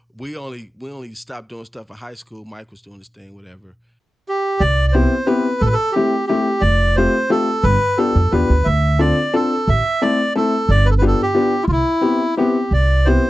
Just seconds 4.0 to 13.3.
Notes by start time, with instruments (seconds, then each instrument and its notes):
4.28 melodica G4
4.60 upright bass C2, melodica D5
4.88 melodica D5
4.92 upright piano B3 C4 E4 G4, melodica C5
5.26 upright piano B3 C4 E4 G4, melodica B4
5.61 upright bass A1, melodica A4
5.66 melodica B4
5.73 melodica A4
5.92 upright piano C4, melodica G4
5.96 upright piano A3 E4 G4
6.27 upright piano A3 C4 E4 G4, melodica G4
6.61 upright bass F1, melodica D5
6.96 upright piano A3 C4 F4 G4, melodica C5
7.30 upright piano A3 C4 F4 G4, melodica A4
7.63 upright bass G1, melodica B4
7.97 upright piano B3 D4 F4 G4, melodica A4
8.15 upright bass F2
8.31 upright bass E2, upright piano B3 D4 F4 G4, melodica B4
8.50 upright bass D2
8.65 upright bass D2, melodica E5
8.99 upright piano C4 D4 F4 A4, melodica D5
9.34 upright piano C4 D4 F4 A4, melodica A4
9.68 upright bass A1, melodica E5
10.02 upright piano A3 C4 E4 A4, melodica D5
10.36 upright piano A3 C4 E4 A4, melodica A4
10.69 upright bass G1, melodica D5
10.85 melodica B4
10.90 melodica A4
10.98 upright piano B3 D4 F4 G4, melodica B4
11.07 melodica A4
11.22 melodica G4
11.34 upright piano B3 D4 F4 G4
11.63 melodica E4 F4
11.68 upright bass C2, melodica F4
11.72 melodica E4
12.01 upright piano B3 C4 E4 G4
12.37 upright piano B3 C4 E4 G4, melodica G4
12.71 upright bass C2, melodica D5
13.05 upright piano B3 C4 E4 G4, melodica C5